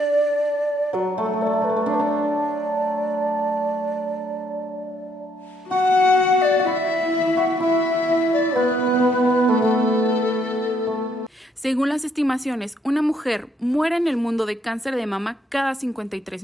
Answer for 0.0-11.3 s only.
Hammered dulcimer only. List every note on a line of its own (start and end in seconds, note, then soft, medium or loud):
0.00 1.86 D4 medium
0.93 5.84 F#3 medium
1.18 1.25 A3 medium
1.26 1.33 A3 soft
1.33 1.40 A3 soft
1.41 1.46 A3 soft
1.46 1.53 A3 soft
1.53 1.61 A3 soft
1.62 1.69 A3 soft
1.70 1.76 A3 soft
1.76 6.20 A3 medium
1.86 1.99 D4 medium
1.99 5.73 D4 medium
5.71 6.59 F#4 medium
6.60 7.36 F#4 medium
6.67 7.60 E4 medium
7.37 10.61 F#4 medium
7.60 11.08 E4 medium
8.56 8.63 B3 medium
8.63 8.71 B3 soft
8.71 8.78 B3 soft
8.79 8.86 B3 soft
8.87 8.93 B3 soft
8.94 8.99 B3 soft
8.99 9.06 B3 soft
9.06 9.12 B3 soft
9.13 9.25 B3 medium
9.25 11.27 B3 medium
9.49 9.62 A3 medium
9.62 10.86 A3 medium
10.87 11.27 A3 soft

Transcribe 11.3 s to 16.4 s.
Según las estimaciones, una mujer muere en el mundo de cáncer de mama cada 53